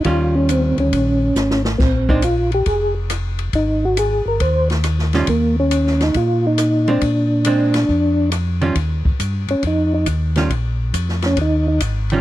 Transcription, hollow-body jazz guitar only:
X:1
M:4/4
L:1/8
Q:"Swing" 1/4=138
K:Ebmix
V:1 name="Hollow-body jazz guitar"
[E,G,DF]4- [E,G,DF] z3 | z [A,C=D] z6 | z6 z [E,G,DF] | z6 z [A,C=D] |
z2 [A,C=D] z4 [E,G,_DF] | z6 z [E,G,DF] | z6 z [E,G,DF] |]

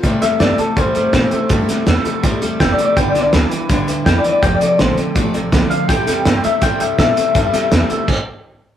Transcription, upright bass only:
X:1
M:4/4
L:1/8
Q:1/4=164
K:C
V:1 name="Upright bass" clef=bass
C,, E,, G,, z E,, G,, _B,, z | G,, z E,, z C,, E,, F,,, z | G,,, B,,, D,, z B,,, D,, F,, z | F,,, z A,,, z F,,, A,,, C,, z |
z E,, G,, z E,, G,, _B,, z | G,, z E,, z4 z |]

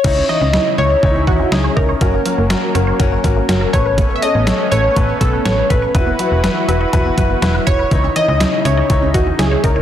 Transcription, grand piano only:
X:1
M:4/4
L:1/8
Q:1/4=122
K:C#m
V:1 name="Grand piano"
[DEc] [DEc] [DEc] [DEc] [DEc] [DEc] [DEc] [DEc] | [CF^A] [CFA] [CFA] [CFA] [CFA] [CFA] [CFA] [C=AB]- | [CAB] [CAc] [CAc] [CAB] [CAB] [CAB] [CAB] [CAB] | [EFB] [EFB] [EFB] [EFB] [EFB] [EFB] [EFB] [EFB] |
[DEc] [DEc] [DEc] [DEc] [DEc] [DEd] [DEc] [DEc] |]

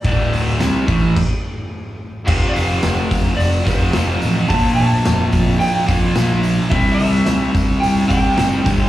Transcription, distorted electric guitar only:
X:1
M:4/4
L:1/8
Q:1/4=108
K:F
V:1 name="Distorted electric guitar" clef=bass
[D,,A,,D,]2 [C,G,C] [A,,E,A,] z4 | [F,,C,F,]4- [F,,C,F,] [F,,C,F,] [F,,C,F,]2 | [B,,F,B,]4- [B,,F,B,] [B,,F,B,] [B,,F,B,]2 | [C,G,C]4- [C,G,C] [C,G,C] [C,G,C] [G,,D,G,] |]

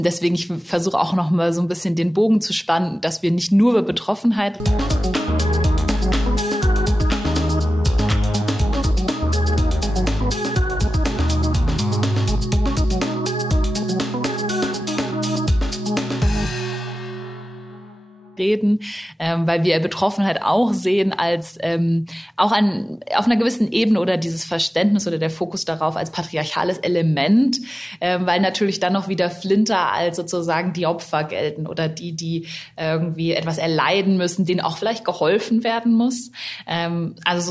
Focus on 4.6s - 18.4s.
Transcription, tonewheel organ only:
X:1
M:4/4
L:1/16
Q:"Swing 16ths" 1/4=122
K:G#m
V:1 name="Tonewheel organ"
G, C D F, D2 G2 D z G, F, z B, G2 | F2 G, D G, D2 D z3 G, z2 G, z | G, C D F, D2 G2 D z G, F, z B, G2 | F2 G, D G, D2 D z3 G, z2 G, z |
G, C D F, D2 G2 D z G, F, z B, G2 | F2 G, D G, D2 D z3 G, z2 G,2 | z16 |]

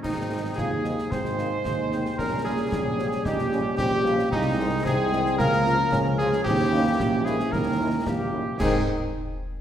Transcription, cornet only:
X:1
M:2/4
L:1/8
Q:1/4=112
K:Ab
V:1 name="Cornet"
E2 A2 | c4 | B A3 | G2 G2 |
E2 A2 | B3 A | G3 A | B z G2 |
A z3 |]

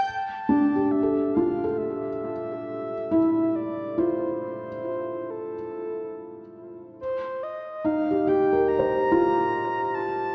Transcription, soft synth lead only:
X:1
M:4/4
L:1/8
Q:1/4=70
K:Dm
V:1 name="Soft synth lead"
a2 e f e4 | d c c2 A3 z | c _e f g b3 a |]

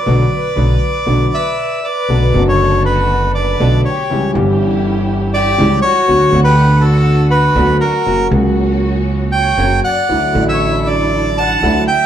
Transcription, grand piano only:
X:1
M:4/4
L:1/8
Q:1/4=120
K:Bm
V:1 name="Grand piano" clef=bass
[B,,D,F,] z [B,,D,F,] z [B,,D,F,] z3 | [B,,,B,,D,A,B,F] [F,,,F,,D,A,B,F]4- [F,,,F,,D,A,B,F] [B,,,B,,D,A,B,F] z | [C,,C,E,G,CG] [G,,,G,,E,G,CG]4- [G,,,G,,E,G,CG] [C,,C,E,G,CG] z | [D,,D,F,B,F] [D,,D,B,f]4- [D,,D,B,f] [D,,D,F,B,F] z |
[F,,C,F,^A,F] [C,,C,F,A,F]4- [C,,C,F,A,F] [F,,C,F,A,F] z | [D,,D,F,A,E] [A,,,A,,D,F,A,E]4- [A,,,A,,D,F,A,E] [D,,D,F,A,E] z |]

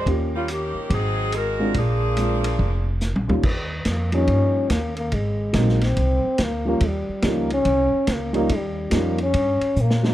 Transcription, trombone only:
X:1
M:4/4
L:1/8
Q:"Swing" 1/4=142
K:Eb
V:1 name="Trombone"
z8 | z8 | z2 B, _D3 B, B, | A,2 B, C3 B, B, |
G,2 B, _D3 B, B, | G,2 B, _D3 B, B, |]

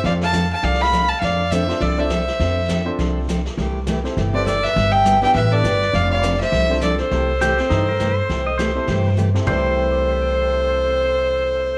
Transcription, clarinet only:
X:1
M:4/4
L:1/8
Q:"Swing" 1/4=204
K:C
V:1 name="Clarinet"
d f2 f d f2 f | d2 c2 A c3- | c3 z4 z | z4 z B A B- |
B e2 e B B3 | d d2 c3 A A- | A8- | A6 z2 |
A8- | A8 |]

